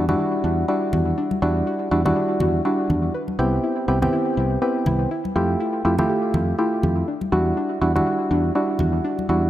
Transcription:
Already playing: E2
0.09 G3 D4 E4 F#4, low conga
0.19 F#4
0.44 E2 D4
0.68 G3 D4 E4 F#4
0.93 E2 F#4, low conga
1.18 D4
1.31 high conga
1.42 E2 G3 D4 E4 F#4
1.67 F#4
1.91 E2 G3 D4 E4 F#4
2.05 G3 D4 E4 F#4, low conga
2.16 D4
2.40 E2 F#4, low conga
2.65 G3 D4 E4 F#4
2.90 E2 D4, low conga
3.14 B4
3.28 high conga
3.39 C2 B3 C4 E4 G4
3.64 E4
3.88 C2 B3 C4 E4 G4 B4
4.02 B3 C4 E4 G4, low conga
4.13 E4
4.37 C2 E4
4.62 B3 C4 E4 G4 B4
4.86 C2 E4, low conga
5.11 E4
5.25 high conga
5.36 F2 A3 E4 F4 G4
5.60 E4
5.85 F2 A3 E4 F4 G4
5.99 A3 E4 F4 G4, low conga
6.09 G4
6.34 F2 E4, low conga
6.58 A3 E4 F4 G4
6.83 F2 G4, low conga
7.08 D4
7.21 high conga
7.32 E2 G3 D4 E4 F#4
7.57 D4
7.82 E2 G3 D4 E4 F#4
7.96 G3 D4 E4 F#4, low conga
8.06 F#4
8.31 E2 D4
8.55 G3 D4 E4 F#4
8.79 E2 F#4, low conga
9.04 D4
9.19 high conga
9.29 E2 G3 D4 E4 F#4

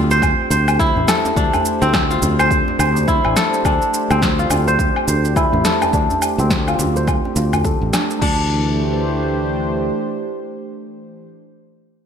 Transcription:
Already playing: D2 A3 C4 D4 F4 G4 A4 C5 D5
0.11 C5, shaker
0.22 kick, djembe tone, low woodblock, shaker
0.50 D2 C5, djembe tone, shaker
0.68 low woodblock, shaker
0.79 E4, kick, shaker
0.96 A1, djembe tone, djembe bass
1.08 A4, snare, low woodblock, shaker
1.25 djembe slap, djembe tone, shaker
1.36 D2 D4, kick, shaker
1.54 djembe bass, low woodblock, shaker
1.65 shaker
1.82 D2 C4, shaker
1.94 kick, snare, low woodblock, shaker
2.11 F4, shaker
2.22 D2, djembe slap, djembe tone, shaker
2.39 C5, low woodblock, shaker
2.51 kick, shaker
2.68 djembe slap, djembe tone
2.79 D2 C5, djembe slap, low woodblock, shaker
2.96 djembe tone, shaker
3.08 E4, kick, shaker
3.24 A1, djembe tone, low woodblock
3.36 A4, snare, shaker
3.54 shaker
3.65 D2 D4, kick, low woodblock, shaker
3.82 shaker
3.94 shaker
4.10 D2 C4, low woodblock, shaker
4.22 kick, snare, shaker
4.39 F4, shaker
4.50 D2, djembe slap, djembe tone, low woodblock, shaker
4.67 C5, shaker
4.79 kick, djembe tone, shaker
4.96 low woodblock
5.08 D2 C5, djembe tone, shaker
5.25 shaker
5.36 E4, kick, low woodblock, shaker
5.53 A1, djembe tone, djembe bass
5.65 A4, snare, shaker
5.82 djembe slap, djembe tone, low woodblock, shaker
5.93 D2 D4, kick, shaker
6.10 djembe bass, shaker
6.22 low woodblock, shaker
6.38 D2 C4, shaker
6.50 kick, snare, shaker
6.68 F4, low woodblock, shaker
6.79 D2, djembe slap, djembe tone, shaker
6.96 C5, shaker
7.08 kick, low woodblock, shaker
7.25 djembe slap, djembe tone
7.36 D2 F4, djembe slap, shaker
7.53 djembe tone, djembe bass, low woodblock, shaker
7.65 A4, kick, shaker
7.81 A1, djembe tone
7.93 D4, snare, low woodblock, shaker
8.11 shaker
8.21 D2 E3 D4, kick, crash
8.33 A3
8.42 D4
8.49 G4
8.58 C5

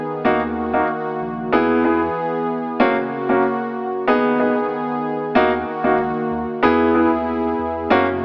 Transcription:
Already playing: D#3 B3 G#4
0.25 D#2 A#3 D#4 F#4
0.73 A#3 D#4 F#4
1.21 A#1
1.52 E2 E3 B3 E4 G#4
1.84 B3 E4 G#4
2.80 C#3 A#3 C#4 F#4
3.29 A#3 C#4 F#4
4.08 D#3 B3 D#4 G#4
4.40 B3 D#4 G#4
5.35 D#2 D#3 A#3 D#4 F#4
5.84 C#2 A#3 D#4 F#4
6.31 D#2
6.63 E2 B3 E4 G#4
6.95 B3 E4 G#4
7.12 D#2
7.59 E2
7.90 F#2 C#3 A#3 C#4 F#4

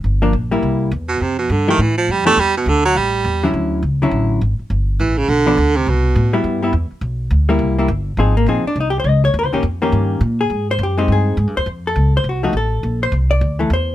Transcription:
0.04 G1
0.22 F3 A#3 D4
0.33 A#1
0.51 G3 A#3 E4
0.63 C2
0.91 E2
1.09 B2
1.21 F2 C3
1.39 B2
1.50 G2 D3
1.68 D#3 F3 A3 E4 G4
1.78 A2 E3
1.98 F3
2.08 F2 G3
2.25 E3 A3 B3 D4 G4
2.37 E2 G3
2.57 B2
2.66 D2 D3
2.85 F#3
2.95 A1 G3
3.24 E2
3.43 D3 F#3 C#4 E4
3.53 D2
3.83 C#2
4.02 D3 F#3 C#4 E4
4.11 A1
4.41 G#1
4.59 muted upright bass stroke
4.70 G1
5.00 A1 E3
5.18 C#3
5.28 B1 D3
5.46 F3 B3 D4
5.57 D2
5.76 C3
5.86 C2 B2
6.16 A2
6.33 G3 B3 E4
6.44 G2
6.62 G3 B3 E4
6.73 E2
6.91 muted upright bass stroke
7.01 B1
7.31 D2
7.49 G3 A#3 E4
7.59 C2
7.78 G3 A#3 E4
7.88 G1
8.17 G#1 F3 C4 D#4 G#4
8.37 A#3
8.46 A#1 F3 C4 D#4 G#4
8.65 D4, muted upright bass stroke
8.76 C2
8.80 D#4
8.90 G4
9.00 C5
9.04 C#2
9.09 D#5
9.25 C#5
9.34 D#2
9.39 C5
9.43 C#2
9.53 A#1 D#3 A#3 C#4 G4
9.63 F2
9.82 D#3 A#3 C#4 G4
9.92 G2
10.21 A#2
10.41 G#4
10.50 G#2
10.71 C5
10.79 F#2
10.83 G4
10.98 G#3 C4 D#4 G4
11.08 G2
11.12 G#4
11.37 G#2
11.47 G2
11.57 D#2 C5
11.66 F2
11.87 A4
11.96 C#2
12.17 C5
12.24 C2
12.29 F#4
12.43 F3 A3 D#4 F#4
12.53 A1 A4
12.83 A#1
13.03 C5
13.12 C2
13.31 D5
13.41 D2
13.59 E3 A3
13.70 E2 C5

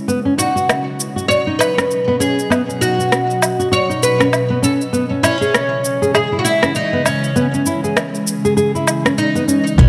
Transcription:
Already playing: C#4
0.08 B2 F#3 B3 D#5, shaker
0.25 C#4
0.38 D#4 F#4, shaker
0.56 F#4, shaker
0.69 cross-stick, low woodblock, shaker
1.00 shaker
1.16 F#4, shaker
1.28 F#4 C#5, shaker
1.47 D#4
1.59 B4, low woodblock, shaker
1.77 C#4, cross-stick, shaker
1.91 shaker
2.08 B3
2.20 C#4 G#4, shaker
2.39 shaker
2.50 B3, low woodblock, shaker
2.68 C#4, shaker
2.81 D#4 F#4, shaker
2.99 F#4, shaker
3.12 cross-stick, shaker
3.30 shaker
3.42 low woodblock, shaker
3.59 F#4, shaker
3.72 F#4 C#5, shaker
3.89 D#4, shaker
4.03 B4, shaker
4.20 C#4, cross-stick, shaker
4.33 low woodblock, shaker
4.50 B3
4.62 C#4 A4, shaker
4.81 shaker
4.93 C#3 E3 G#3 B3, shaker
5.10 C#4
5.23 C#4 E4, low woodblock, shaker
5.41 G#4, shaker
5.54 cross-stick, shaker
5.85 shaker
6.02 G#4, shaker
6.14 G#4, low woodblock, shaker
6.32 E4
6.39 F#4
6.45 E4, shaker
6.63 C#4, cross-stick, shaker
6.75 D#4, shaker
6.93 B3
7.05 C#4, low woodblock, shaker
7.24 shaker
7.36 B3 C#4, shaker
7.54 C#4, shaker
7.66 E4, shaker
7.84 G#4, shaker
7.97 cross-stick, low woodblock, shaker
8.15 shaker
8.27 shaker
8.45 G#4, shaker
8.57 G#4, shaker
8.75 E4, shaker
8.87 low woodblock, shaker
9.05 C#4, cross-stick, shaker
9.18 D#4, shaker
9.35 B3, shaker
9.48 C#4, shaker
9.67 shaker
9.78 B1 B3 C#4, kick, closed hi-hat, shaker

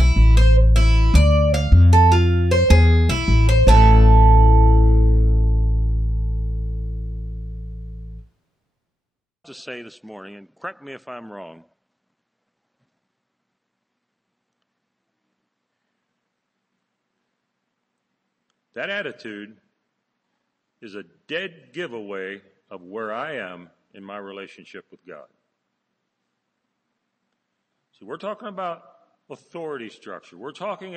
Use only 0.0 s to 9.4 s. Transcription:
Already playing: B1
0.00 E4
0.16 A1
0.37 C5
0.76 E4
1.14 D2 D5
1.54 F5
1.72 F2
1.93 A4
2.12 F4
2.51 C5
2.70 E2 G#4
3.09 B1 E4
3.28 A1
3.49 C5
3.67 A1 A3 E4 A4

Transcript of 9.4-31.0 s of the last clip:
to say this morning, and correct me if I'm wrong, that attitude is a dead giveaway of where I am in my relationship with God. So we're talking about authority structure. We're talking